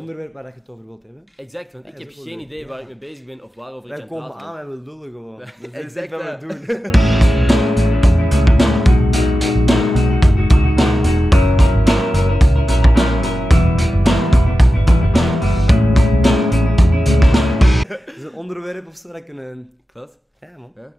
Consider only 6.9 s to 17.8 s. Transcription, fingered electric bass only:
6.94 A1
7.36 B1
7.76 A1
8.03 E2
8.31 C#2
8.86 B1
9.55 A#1
9.95 B1
10.22 F#1
10.51 C#2
11.04 E1
11.32 F#1
11.74 G#1
12.14 F#1
12.41 C#2
12.68 A#1
13.23 F#1
13.51 E1
13.93 F#1
14.33 E1
14.60 B1
14.75 G1
15.03 F#1
15.14 E1
15.42 F#1
15.57 G1
15.69 A1
16.12 B1
16.51 A1
16.78 E2
17.06 C#2
17.61 B1

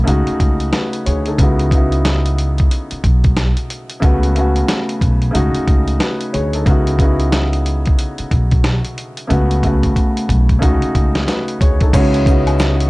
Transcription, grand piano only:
0.04 C#3 A3 D#4 F#4
0.72 F#4 B4
1.06 G#4 C#5
1.27 D#4 A4
1.38 C#3 B3 D#4 E4
1.42 F#4
1.71 C#3 B3 D#4 E4
1.75 F#4
4.00 C#3 A3 B3
4.04 F#4
4.35 C#3 A3 B3 F#4
5.31 C#3 A3 D#4
5.35 F#4
5.99 F#4 B4
6.33 G#4 C#5
6.55 D#4 A4
6.66 C#3 B3 D#4 E4
6.70 F#4
6.99 C#3 B3 D#4 E4
7.03 F#4
9.27 C#3 A3 B3
9.32 F#4
9.63 C#3 A3 B3
9.67 F#4
10.59 C#3 A3 D#4
10.63 F#4
11.27 F#4 B4
11.61 G#4 C#5
11.82 D#4 A4
11.93 C#3 B3 D#4 E4 F#4
12.26 C#3 B3 D#4 E4 F#4

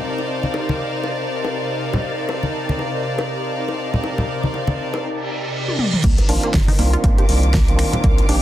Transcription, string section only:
Already playing: D#4 A#4 C5 D5 F5
6.04 D#3
6.58 A#4
7.23 D6
8.05 F5

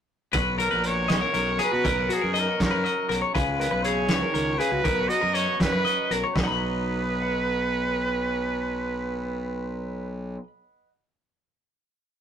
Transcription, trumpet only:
0.60 A#4
0.86 C#5
1.63 B4
2.13 G#4
2.39 A#4
2.64 A#4
3.59 B4
3.83 C#5
4.58 B4
5.09 D#5
5.34 C#5
5.61 B4
6.34 B4

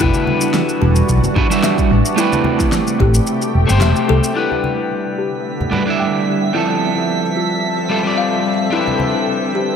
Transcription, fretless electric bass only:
0.00 E1
0.82 E1
1.09 B1
1.91 A1
3.00 A1
3.55 E1
3.70 G1
3.82 E1
4.10 C2

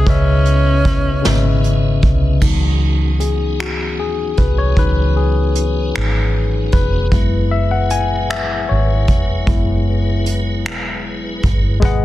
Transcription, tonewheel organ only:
Already playing: B3 C#4 E4
2.40 B3 C#4 D#4 F#4 G#4
7.12 F#3 E4 G#4 B4

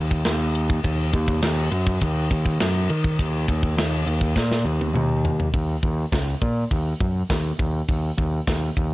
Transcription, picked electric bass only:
Already playing: D#2
0.26 D#2
0.84 D#2
1.13 D#2
1.42 D#2
1.71 F#2
2.02 D#2
2.31 D#2
2.61 F#2
2.90 D#3
3.19 D#2
3.49 D#2
3.77 D#2
4.06 D#2
4.36 A#2
4.65 D#2
4.94 D#2
5.54 D#2
5.83 D#2
6.12 C#2
6.42 A#2
6.71 D#2
7.00 F#2
7.30 D#2
7.59 D#2
7.89 D#2
8.18 D#2
8.47 D#2
8.77 D#2

